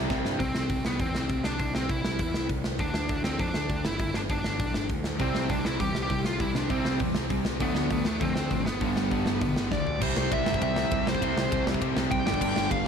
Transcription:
Already playing: overdriven electric guitar C3
0.10 picked electric bass C2, overdriven electric guitar C3 G3 C4 E4 G4, kick, snare
0.25 picked electric bass G2, snare
0.40 picked electric bass C2, lead electric guitar C4, kick, open hi-hat
0.55 picked electric bass C2, snare
0.70 picked electric bass C2, kick, open hi-hat
0.85 picked electric bass C2, lead electric guitar B3, snare
1.00 picked electric bass E2, lead electric guitar C4, kick, open hi-hat
1.15 picked electric bass C2, snare
1.29 picked electric bass C2, kick, open hi-hat
1.44 lead electric guitar D4, snare
1.59 picked electric bass C2, kick, open hi-hat
1.75 picked electric bass C2, lead electric guitar C4, snare
1.89 picked electric bass C2, lead electric guitar E4, kick, open hi-hat
2.04 picked electric bass C2, snare
2.19 picked electric bass E2, kick, open hi-hat
2.34 picked electric bass C2, snare
2.49 picked electric bass C2, kick, open hi-hat
2.64 snare
2.79 picked electric bass D2, lead electric guitar D4, kick, open hi-hat
2.94 picked electric bass D2, snare
3.09 picked electric bass D2, kick, open hi-hat
3.24 picked electric bass D2, lead electric guitar C4, snare
3.39 picked electric bass F2, lead electric guitar D4, kick, open hi-hat
3.54 picked electric bass D2, snare
3.70 picked electric bass D2, kick, open hi-hat
3.85 picked electric bass G1, lead electric guitar E4, snare
3.99 picked electric bass G1, lead electric guitar E4, kick, open hi-hat
4.14 picked electric bass G1, lead electric guitar D4, snare
4.29 picked electric bass G1, lead electric guitar D4, kick, open hi-hat
4.44 picked electric bass G1, snare
4.60 picked electric bass B1, kick, open hi-hat
4.74 picked electric bass G1, snare
4.89 picked electric bass D2, kick, open hi-hat
5.04 snare
5.19 picked electric bass C2, overdriven electric guitar C3 G3 C4, lead electric guitar C4, kick, open hi-hat
5.34 picked electric bass C2, snare
5.49 picked electric bass C2, overdriven electric guitar C3 G3 C4, lead electric guitar D4, kick, open hi-hat
5.65 picked electric bass C2, lead electric guitar E4, snare
5.79 picked electric bass E2, overdriven electric guitar C3 G3 C4, lead electric guitar G4, kick, open hi-hat
5.94 picked electric bass C2, snare
6.03 lead electric guitar G4
6.09 picked electric bass C2, overdriven electric guitar C3 G3 C4, kick, open hi-hat
6.25 lead electric guitar F4, snare
6.39 picked electric bass C2, overdriven electric guitar C3 G3 C4, lead electric guitar E4, kick, open hi-hat
6.55 picked electric bass C2, lead electric guitar D4, snare
6.69 picked electric bass C2, overdriven electric guitar C3 G3 C4, lead electric guitar C4, kick, open hi-hat
6.85 picked electric bass C2, snare
6.99 picked electric bass E2, overdriven electric guitar C3 G3 C4, kick, open hi-hat
7.15 picked electric bass C2, snare
7.30 picked electric bass C2, overdriven electric guitar C3 G3 C4, kick, open hi-hat
7.45 snare
7.59 picked electric bass D2, overdriven electric guitar D3 F3 A3 D4, lead electric guitar B3, kick, open hi-hat
7.75 picked electric bass D2, snare
7.90 picked electric bass D2, overdriven electric guitar D3 F3 A3 D4, lead electric guitar B3, kick, open hi-hat
8.05 picked electric bass D2, lead electric guitar A3, snare
8.21 picked electric bass F2, overdriven electric guitar D3 F3 A3 D4, lead electric guitar C4, kick, open hi-hat
8.36 picked electric bass D2, snare
8.51 picked electric bass A1, overdriven electric guitar D3 F3 A3 D4, kick, open hi-hat
8.66 picked electric bass G1, lead electric guitar B3, snare
8.81 picked electric bass G1, overdriven electric guitar G2 D3 G3, kick, open hi-hat
8.96 picked electric bass G1, snare
9.11 picked electric bass G1, overdriven electric guitar G2 D3 G3, kick, open hi-hat
9.26 picked electric bass G1, snare
9.41 picked electric bass B1, overdriven electric guitar G2 D3 G3, kick, open hi-hat
9.56 picked electric bass G1, snare
9.71 picked electric bass D2, overdriven electric guitar G2 D3 G3, lead electric guitar D5, kick, snare
9.87 floor tom
10.01 picked electric bass C2, overdriven electric guitar C3 G3 C4 E4, lead electric guitar C5, kick, crash
10.17 picked electric bass C2, snare
10.31 picked electric bass C2, overdriven electric guitar C3 G3 C4, lead electric guitar E5, kick, ride
10.46 picked electric bass G1, snare
10.54 kick
10.62 picked electric bass C2, overdriven electric guitar C3 G3 C4, lead electric guitar E5, kick, ride
10.76 snare
10.91 picked electric bass C2, overdriven electric guitar C3 G3 C4, kick, ride
11.07 picked electric bass C2, lead electric guitar C5, snare
11.15 kick
11.21 picked electric bass C2, overdriven electric guitar C3 G3 C4 E4, kick, ride
11.37 picked electric bass C2, snare
11.51 picked electric bass C2, overdriven electric guitar C3 G3 C4, kick, ride
11.67 picked electric bass C2, snare
11.74 kick
11.81 picked electric bass C2, overdriven electric guitar C3 G3 C4, kick, ride
11.96 picked electric bass C2, snare
12.11 picked electric bass C2, overdriven electric guitar C3 G3 C4, lead electric guitar G5, kick, ride
12.25 picked electric bass G1, overdriven electric guitar G2 D3 G3 B3 D4, lead electric guitar G5, snare
12.34 kick
12.41 picked electric bass G1, overdriven electric guitar G2 D3 G3, lead electric guitar G5, kick, crash
12.56 picked electric bass G1, snare
12.71 picked electric bass G1, overdriven electric guitar G2 D3 G3, lead electric guitar F5, kick, ride

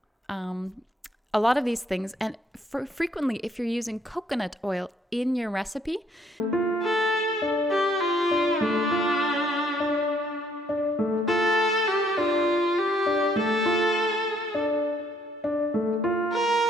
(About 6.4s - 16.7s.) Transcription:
6.53 grand piano F4
6.83 viola A4
7.42 grand piano D4
7.71 viola G4
8.00 viola F4
8.31 grand piano D4
8.61 grand piano A3, viola D4
8.91 grand piano F4
9.80 grand piano D4
10.69 grand piano D4
10.99 grand piano A3
11.28 grand piano F4, viola A4
11.88 viola G4
12.17 grand piano D4, viola F4
12.78 viola G4
13.06 grand piano D4
13.36 grand piano A3, viola A4
13.66 grand piano F4
14.54 grand piano D4
15.44 grand piano D4
15.74 grand piano A3
16.04 grand piano F4
16.33 viola A#4

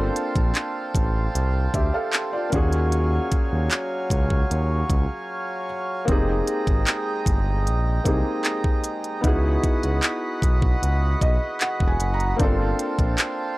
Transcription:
Already playing: felt piano A#3 C4 D4 F4 A4, harmonium C5 F5 G5 A5
0.16 closed hi-hat
0.36 analog synth bass A#1, kick, closed hi-hat
0.55 clap, closed hi-hat
0.95 analog synth bass A1, kick, closed hi-hat
1.35 analog synth bass C2, closed hi-hat
1.74 analog synth bass D2, felt piano G4 E5, kick, closed hi-hat
1.94 felt piano A4 F5
2.13 clap, closed hi-hat
2.33 felt piano F4 D5
2.50 analog synth bass D#2, harmonium F#3 C#5 F5 G#5, felt piano A#3 C#4 F4, kick, closed hi-hat, open hi-hat
2.55 felt piano F#4 G#4
2.73 closed hi-hat
2.92 closed hi-hat
3.32 kick, closed hi-hat
3.52 analog synth bass D#2
3.71 clap, closed hi-hat
4.10 analog synth bass C#2, kick, closed hi-hat
4.30 kick
4.51 analog synth bass D#2, closed hi-hat
4.90 analog synth bass C#2, kick, closed hi-hat
6.05 analog synth bass F1, harmonium G#3 D#5 G5 A#5, felt piano A#3 C4 D#4, kick, closed hi-hat
6.10 felt piano G4 G#4
6.47 closed hi-hat
6.67 analog synth bass G#1, kick, closed hi-hat
6.87 clap, closed hi-hat
7.26 analog synth bass G1, kick, closed hi-hat
7.67 analog synth bass A#1, closed hi-hat
8.04 analog synth bass C2, felt piano A#3 C4 D#4 G4 G#4, kick, closed hi-hat
8.45 clap, closed hi-hat
8.64 kick
8.84 closed hi-hat, open hi-hat
9.04 closed hi-hat
9.21 analog synth bass C#2, felt piano B3 D#4 E4, harmonium F#4 F#5 B5, kick, closed hi-hat
9.26 felt piano F#4 G#4
9.64 kick, closed hi-hat
9.83 analog synth bass C#2, closed hi-hat
10.02 clap, closed hi-hat
10.42 analog synth bass B1, kick, closed hi-hat
10.62 kick
10.83 analog synth bass C#2, closed hi-hat
11.21 analog synth bass B1, felt piano D#5, kick, closed hi-hat
11.61 felt piano F#5, clap, closed hi-hat
11.80 analog synth bass E1, kick
11.87 felt piano G#5
12.00 analog synth bass F#1, closed hi-hat, open hi-hat
12.14 felt piano A#5
12.20 closed hi-hat
12.36 analog synth bass G1, felt piano A#3 C4 D4, harmonium C5 F5 G5 A5, kick, closed hi-hat
12.41 felt piano F4 A4
12.79 closed hi-hat
12.99 analog synth bass A#1, kick, closed hi-hat
13.18 clap, closed hi-hat

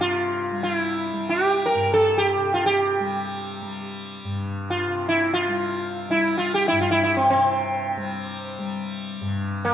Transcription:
Already playing: tanpura G2 C3 G3
0.01 sitar F4
0.52 tanpura G3
0.63 sitar F4
0.75 sitar E4
1.13 tanpura G3
1.29 sitar G4
1.66 sitar A#4
1.75 tanpura G2
1.94 sitar A4
2.18 sitar G4
2.37 tanpura C3
2.54 sitar F4
2.66 sitar G4
3.00 tanpura G3
3.62 tanpura G3
4.24 tanpura G2
4.70 sitar F4
4.87 tanpura C3
5.09 sitar E4
5.34 sitar F4
5.48 tanpura G3
6.09 tanpura G3, sitar E4
6.38 sitar F4
6.54 sitar G4
6.68 tanpura G2, sitar E4
6.81 sitar F4
6.91 sitar E4
7.04 sitar E4
7.17 sitar C4
7.30 sitar C4
7.35 tanpura C3
7.97 tanpura G3
8.59 tanpura G3
9.21 tanpura G2
9.65 sitar A#3

